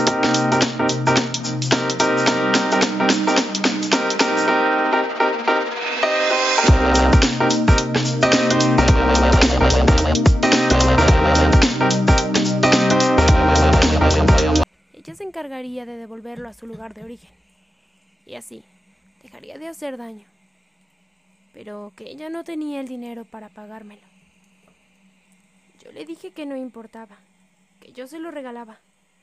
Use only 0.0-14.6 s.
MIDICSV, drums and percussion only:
0, 0, Header, 1, 2, 480
1, 0, Start_track
1, 0, Key_signature, -3, "minor"
1, 0, Tempo, 550459
1, 64, Time_signature, 4, 2, 24, 8
1, 12762, End_track
2, 0, Start_track
2, 0, Title_t, "Drums"
2, 58, Note_on_c, 9, 42, 78
2, 63, Note_on_c, 9, 36, 96
2, 67, Note_on_c, 9, 82, 41
2, 146, Note_off_c, 9, 42, 0
2, 150, Note_off_c, 9, 36, 0
2, 154, Note_off_c, 9, 82, 0
2, 210, Note_on_c, 9, 38, 61
2, 298, Note_off_c, 9, 38, 0
2, 300, Note_on_c, 9, 42, 69
2, 300, Note_on_c, 9, 82, 92
2, 387, Note_off_c, 9, 42, 0
2, 387, Note_off_c, 9, 82, 0
2, 452, Note_on_c, 9, 42, 37
2, 457, Note_on_c, 9, 82, 52
2, 537, Note_off_c, 9, 82, 0
2, 537, Note_on_c, 9, 82, 41
2, 539, Note_off_c, 9, 42, 0
2, 539, Note_on_c, 9, 38, 62
2, 539, Note_on_c, 9, 42, 82
2, 543, Note_on_c, 9, 36, 98
2, 624, Note_off_c, 9, 82, 0
2, 626, Note_off_c, 9, 38, 0
2, 626, Note_off_c, 9, 42, 0
2, 630, Note_off_c, 9, 36, 0
2, 779, Note_on_c, 9, 42, 68
2, 779, Note_on_c, 9, 82, 85
2, 866, Note_off_c, 9, 42, 0
2, 867, Note_off_c, 9, 82, 0
2, 931, Note_on_c, 9, 37, 38
2, 931, Note_on_c, 9, 82, 55
2, 1017, Note_off_c, 9, 82, 0
2, 1017, Note_on_c, 9, 82, 36
2, 1018, Note_off_c, 9, 37, 0
2, 1018, Note_on_c, 9, 38, 67
2, 1018, Note_on_c, 9, 42, 83
2, 1022, Note_on_c, 9, 36, 96
2, 1104, Note_off_c, 9, 82, 0
2, 1105, Note_off_c, 9, 38, 0
2, 1105, Note_off_c, 9, 42, 0
2, 1110, Note_off_c, 9, 36, 0
2, 1170, Note_on_c, 9, 42, 70
2, 1257, Note_off_c, 9, 42, 0
2, 1260, Note_on_c, 9, 82, 82
2, 1347, Note_off_c, 9, 82, 0
2, 1413, Note_on_c, 9, 42, 39
2, 1415, Note_on_c, 9, 82, 53
2, 1500, Note_off_c, 9, 42, 0
2, 1501, Note_on_c, 9, 38, 70
2, 1501, Note_on_c, 9, 42, 83
2, 1502, Note_off_c, 9, 82, 0
2, 1502, Note_on_c, 9, 36, 94
2, 1503, Note_on_c, 9, 82, 43
2, 1588, Note_off_c, 9, 38, 0
2, 1588, Note_off_c, 9, 42, 0
2, 1589, Note_off_c, 9, 36, 0
2, 1590, Note_off_c, 9, 82, 0
2, 1654, Note_on_c, 9, 42, 64
2, 1741, Note_off_c, 9, 42, 0
2, 1743, Note_on_c, 9, 42, 72
2, 1744, Note_on_c, 9, 82, 101
2, 1830, Note_off_c, 9, 42, 0
2, 1832, Note_off_c, 9, 82, 0
2, 1897, Note_on_c, 9, 82, 56
2, 1982, Note_off_c, 9, 82, 0
2, 1982, Note_on_c, 9, 36, 98
2, 1982, Note_on_c, 9, 38, 74
2, 1982, Note_on_c, 9, 42, 81
2, 1982, Note_on_c, 9, 82, 38
2, 2069, Note_off_c, 9, 38, 0
2, 2069, Note_off_c, 9, 42, 0
2, 2069, Note_off_c, 9, 82, 0
2, 2070, Note_off_c, 9, 36, 0
2, 2221, Note_on_c, 9, 82, 87
2, 2223, Note_on_c, 9, 38, 77
2, 2223, Note_on_c, 9, 42, 69
2, 2308, Note_off_c, 9, 82, 0
2, 2310, Note_off_c, 9, 38, 0
2, 2310, Note_off_c, 9, 42, 0
2, 2366, Note_on_c, 9, 82, 59
2, 2371, Note_on_c, 9, 42, 38
2, 2453, Note_off_c, 9, 82, 0
2, 2458, Note_off_c, 9, 42, 0
2, 2460, Note_on_c, 9, 82, 38
2, 2461, Note_on_c, 9, 38, 78
2, 2461, Note_on_c, 9, 42, 81
2, 2464, Note_on_c, 9, 36, 93
2, 2547, Note_off_c, 9, 82, 0
2, 2548, Note_off_c, 9, 38, 0
2, 2548, Note_off_c, 9, 42, 0
2, 2551, Note_off_c, 9, 36, 0
2, 2703, Note_on_c, 9, 38, 79
2, 2703, Note_on_c, 9, 42, 68
2, 2711, Note_on_c, 9, 82, 82
2, 2790, Note_off_c, 9, 38, 0
2, 2790, Note_off_c, 9, 42, 0
2, 2798, Note_off_c, 9, 82, 0
2, 2860, Note_on_c, 9, 82, 57
2, 2943, Note_on_c, 9, 38, 87
2, 2943, Note_on_c, 9, 42, 84
2, 2945, Note_on_c, 9, 36, 98
2, 2948, Note_off_c, 9, 82, 0
2, 2949, Note_on_c, 9, 82, 43
2, 3030, Note_off_c, 9, 38, 0
2, 3030, Note_off_c, 9, 42, 0
2, 3033, Note_off_c, 9, 36, 0
2, 3036, Note_off_c, 9, 82, 0
2, 3094, Note_on_c, 9, 42, 71
2, 3181, Note_off_c, 9, 42, 0
2, 3183, Note_on_c, 9, 38, 83
2, 3183, Note_on_c, 9, 82, 94
2, 3270, Note_off_c, 9, 38, 0
2, 3270, Note_off_c, 9, 82, 0
2, 3336, Note_on_c, 9, 82, 53
2, 3337, Note_on_c, 9, 42, 40
2, 3423, Note_off_c, 9, 82, 0
2, 3424, Note_off_c, 9, 42, 0
2, 3424, Note_on_c, 9, 38, 88
2, 3424, Note_on_c, 9, 42, 84
2, 3425, Note_on_c, 9, 36, 94
2, 3427, Note_on_c, 9, 82, 42
2, 3511, Note_off_c, 9, 38, 0
2, 3511, Note_off_c, 9, 42, 0
2, 3513, Note_off_c, 9, 36, 0
2, 3514, Note_off_c, 9, 82, 0
2, 3578, Note_on_c, 9, 42, 61
2, 3663, Note_on_c, 9, 82, 90
2, 3665, Note_off_c, 9, 42, 0
2, 3666, Note_on_c, 9, 38, 92
2, 3666, Note_on_c, 9, 42, 72
2, 3750, Note_off_c, 9, 82, 0
2, 3753, Note_off_c, 9, 38, 0
2, 3753, Note_off_c, 9, 42, 0
2, 3813, Note_on_c, 9, 82, 64
2, 3900, Note_off_c, 9, 82, 0
2, 5813, Note_on_c, 9, 82, 40
2, 5821, Note_on_c, 9, 42, 86
2, 5825, Note_on_c, 9, 36, 124
2, 5900, Note_off_c, 9, 82, 0
2, 5908, Note_off_c, 9, 42, 0
2, 5912, Note_off_c, 9, 36, 0
2, 6057, Note_on_c, 9, 82, 85
2, 6063, Note_on_c, 9, 42, 68
2, 6144, Note_off_c, 9, 82, 0
2, 6150, Note_off_c, 9, 42, 0
2, 6212, Note_on_c, 9, 82, 60
2, 6216, Note_on_c, 9, 36, 108
2, 6216, Note_on_c, 9, 42, 38
2, 6300, Note_off_c, 9, 82, 0
2, 6303, Note_off_c, 9, 42, 0
2, 6303, Note_on_c, 9, 82, 40
2, 6304, Note_off_c, 9, 36, 0
2, 6304, Note_on_c, 9, 38, 127
2, 6304, Note_on_c, 9, 42, 84
2, 6390, Note_off_c, 9, 82, 0
2, 6391, Note_off_c, 9, 38, 0
2, 6391, Note_off_c, 9, 42, 0
2, 6544, Note_on_c, 9, 42, 69
2, 6545, Note_on_c, 9, 82, 102
2, 6631, Note_off_c, 9, 42, 0
2, 6632, Note_off_c, 9, 82, 0
2, 6695, Note_on_c, 9, 82, 52
2, 6696, Note_on_c, 9, 37, 41
2, 6697, Note_on_c, 9, 36, 62
2, 6782, Note_off_c, 9, 82, 0
2, 6783, Note_off_c, 9, 37, 0
2, 6784, Note_off_c, 9, 36, 0
2, 6785, Note_on_c, 9, 42, 85
2, 6785, Note_on_c, 9, 82, 37
2, 6872, Note_off_c, 9, 42, 0
2, 6872, Note_off_c, 9, 82, 0
2, 6938, Note_on_c, 9, 37, 58
2, 6938, Note_on_c, 9, 38, 38
2, 7021, Note_on_c, 9, 82, 102
2, 7025, Note_off_c, 9, 37, 0
2, 7025, Note_off_c, 9, 38, 0
2, 7108, Note_off_c, 9, 82, 0
2, 7166, Note_on_c, 9, 82, 52
2, 7176, Note_on_c, 9, 42, 41
2, 7253, Note_off_c, 9, 82, 0
2, 7256, Note_on_c, 9, 82, 38
2, 7263, Note_off_c, 9, 42, 0
2, 7263, Note_on_c, 9, 38, 122
2, 7263, Note_on_c, 9, 42, 83
2, 7343, Note_off_c, 9, 82, 0
2, 7350, Note_off_c, 9, 38, 0
2, 7350, Note_off_c, 9, 42, 0
2, 7415, Note_on_c, 9, 42, 62
2, 7503, Note_off_c, 9, 42, 0
2, 7503, Note_on_c, 9, 82, 100
2, 7504, Note_on_c, 9, 42, 74
2, 7590, Note_off_c, 9, 82, 0
2, 7591, Note_off_c, 9, 42, 0
2, 7656, Note_on_c, 9, 82, 51
2, 7740, Note_off_c, 9, 82, 0
2, 7740, Note_on_c, 9, 82, 41
2, 7742, Note_on_c, 9, 42, 85
2, 7746, Note_on_c, 9, 36, 127
2, 7828, Note_off_c, 9, 82, 0
2, 7829, Note_off_c, 9, 42, 0
2, 7833, Note_off_c, 9, 36, 0
2, 7980, Note_on_c, 9, 42, 71
2, 7981, Note_on_c, 9, 82, 94
2, 8067, Note_off_c, 9, 42, 0
2, 8068, Note_off_c, 9, 82, 0
2, 8129, Note_on_c, 9, 42, 41
2, 8135, Note_on_c, 9, 82, 60
2, 8137, Note_on_c, 9, 36, 62
2, 8216, Note_off_c, 9, 42, 0
2, 8219, Note_on_c, 9, 38, 127
2, 8219, Note_on_c, 9, 42, 89
2, 8222, Note_off_c, 9, 82, 0
2, 8224, Note_off_c, 9, 36, 0
2, 8228, Note_on_c, 9, 82, 41
2, 8306, Note_off_c, 9, 38, 0
2, 8306, Note_off_c, 9, 42, 0
2, 8315, Note_off_c, 9, 82, 0
2, 8460, Note_on_c, 9, 42, 69
2, 8465, Note_on_c, 9, 82, 95
2, 8547, Note_off_c, 9, 42, 0
2, 8552, Note_off_c, 9, 82, 0
2, 8612, Note_on_c, 9, 37, 39
2, 8613, Note_on_c, 9, 82, 54
2, 8616, Note_on_c, 9, 36, 118
2, 8699, Note_off_c, 9, 37, 0
2, 8700, Note_off_c, 9, 82, 0
2, 8700, Note_on_c, 9, 42, 84
2, 8701, Note_on_c, 9, 82, 42
2, 8704, Note_off_c, 9, 36, 0
2, 8787, Note_off_c, 9, 42, 0
2, 8788, Note_off_c, 9, 82, 0
2, 8851, Note_on_c, 9, 42, 72
2, 8938, Note_off_c, 9, 42, 0
2, 8945, Note_on_c, 9, 36, 115
2, 8946, Note_on_c, 9, 82, 97
2, 9032, Note_off_c, 9, 36, 0
2, 9033, Note_off_c, 9, 82, 0
2, 9092, Note_on_c, 9, 42, 42
2, 9100, Note_on_c, 9, 82, 54
2, 9179, Note_off_c, 9, 42, 0
2, 9181, Note_on_c, 9, 38, 126
2, 9181, Note_on_c, 9, 42, 83
2, 9187, Note_off_c, 9, 82, 0
2, 9188, Note_on_c, 9, 82, 38
2, 9268, Note_off_c, 9, 38, 0
2, 9268, Note_off_c, 9, 42, 0
2, 9276, Note_off_c, 9, 82, 0
2, 9331, Note_on_c, 9, 42, 66
2, 9418, Note_off_c, 9, 42, 0
2, 9420, Note_on_c, 9, 82, 99
2, 9422, Note_on_c, 9, 42, 74
2, 9508, Note_off_c, 9, 82, 0
2, 9509, Note_off_c, 9, 42, 0
2, 9578, Note_on_c, 9, 82, 57
2, 9658, Note_off_c, 9, 82, 0
2, 9658, Note_on_c, 9, 82, 39
2, 9662, Note_on_c, 9, 42, 85
2, 9664, Note_on_c, 9, 36, 125
2, 9745, Note_off_c, 9, 82, 0
2, 9749, Note_off_c, 9, 42, 0
2, 9751, Note_off_c, 9, 36, 0
2, 9899, Note_on_c, 9, 82, 96
2, 9900, Note_on_c, 9, 42, 67
2, 9986, Note_off_c, 9, 82, 0
2, 9987, Note_off_c, 9, 42, 0
2, 10049, Note_on_c, 9, 82, 63
2, 10050, Note_on_c, 9, 42, 38
2, 10055, Note_on_c, 9, 36, 109
2, 10136, Note_off_c, 9, 82, 0
2, 10137, Note_off_c, 9, 42, 0
2, 10140, Note_on_c, 9, 38, 127
2, 10140, Note_on_c, 9, 42, 85
2, 10142, Note_off_c, 9, 36, 0
2, 10144, Note_on_c, 9, 82, 42
2, 10227, Note_off_c, 9, 38, 0
2, 10227, Note_off_c, 9, 42, 0
2, 10232, Note_off_c, 9, 82, 0
2, 10381, Note_on_c, 9, 42, 68
2, 10386, Note_on_c, 9, 82, 97
2, 10469, Note_off_c, 9, 42, 0
2, 10473, Note_off_c, 9, 82, 0
2, 10529, Note_on_c, 9, 82, 61
2, 10531, Note_on_c, 9, 37, 37
2, 10535, Note_on_c, 9, 36, 66
2, 10617, Note_off_c, 9, 82, 0
2, 10618, Note_off_c, 9, 37, 0
2, 10620, Note_on_c, 9, 42, 86
2, 10621, Note_on_c, 9, 82, 46
2, 10622, Note_off_c, 9, 36, 0
2, 10707, Note_off_c, 9, 42, 0
2, 10708, Note_off_c, 9, 82, 0
2, 10773, Note_on_c, 9, 37, 53
2, 10773, Note_on_c, 9, 38, 41
2, 10773, Note_on_c, 9, 42, 71
2, 10858, Note_on_c, 9, 82, 94
2, 10860, Note_off_c, 9, 37, 0
2, 10860, Note_off_c, 9, 38, 0
2, 10860, Note_off_c, 9, 42, 0
2, 10946, Note_off_c, 9, 82, 0
2, 11012, Note_on_c, 9, 42, 40
2, 11020, Note_on_c, 9, 82, 59
2, 11099, Note_off_c, 9, 42, 0
2, 11102, Note_on_c, 9, 38, 122
2, 11102, Note_on_c, 9, 42, 85
2, 11107, Note_off_c, 9, 82, 0
2, 11108, Note_on_c, 9, 82, 45
2, 11189, Note_off_c, 9, 38, 0
2, 11189, Note_off_c, 9, 42, 0
2, 11196, Note_off_c, 9, 82, 0
2, 11250, Note_on_c, 9, 42, 63
2, 11337, Note_off_c, 9, 42, 0
2, 11339, Note_on_c, 9, 42, 73
2, 11354, Note_on_c, 9, 82, 90
2, 11426, Note_off_c, 9, 42, 0
2, 11441, Note_off_c, 9, 82, 0
2, 11495, Note_on_c, 9, 82, 54
2, 11578, Note_on_c, 9, 42, 80
2, 11582, Note_off_c, 9, 82, 0
2, 11584, Note_on_c, 9, 36, 127
2, 11586, Note_on_c, 9, 82, 42
2, 11666, Note_off_c, 9, 42, 0
2, 11671, Note_off_c, 9, 36, 0
2, 11674, Note_off_c, 9, 82, 0
2, 11820, Note_on_c, 9, 42, 66
2, 11824, Note_on_c, 9, 82, 87
2, 11908, Note_off_c, 9, 42, 0
2, 11911, Note_off_c, 9, 82, 0
2, 11971, Note_on_c, 9, 42, 38
2, 11974, Note_on_c, 9, 82, 56
2, 11975, Note_on_c, 9, 36, 65
2, 12058, Note_off_c, 9, 42, 0
2, 12058, Note_off_c, 9, 82, 0
2, 12058, Note_on_c, 9, 82, 38
2, 12059, Note_on_c, 9, 38, 127
2, 12059, Note_on_c, 9, 42, 81
2, 12062, Note_off_c, 9, 36, 0
2, 12146, Note_off_c, 9, 38, 0
2, 12146, Note_off_c, 9, 42, 0
2, 12146, Note_off_c, 9, 82, 0
2, 12300, Note_on_c, 9, 42, 65
2, 12301, Note_on_c, 9, 82, 104
2, 12387, Note_off_c, 9, 42, 0
2, 12388, Note_off_c, 9, 82, 0
2, 12450, Note_on_c, 9, 82, 56
2, 12453, Note_on_c, 9, 37, 38
2, 12456, Note_on_c, 9, 36, 116
2, 12537, Note_off_c, 9, 82, 0
2, 12540, Note_off_c, 9, 37, 0
2, 12541, Note_on_c, 9, 42, 81
2, 12543, Note_off_c, 9, 36, 0
2, 12628, Note_off_c, 9, 42, 0
2, 12692, Note_on_c, 9, 42, 65
2, 12762, Note_off_c, 9, 42, 0
2, 12762, End_track
0, 0, End_of_file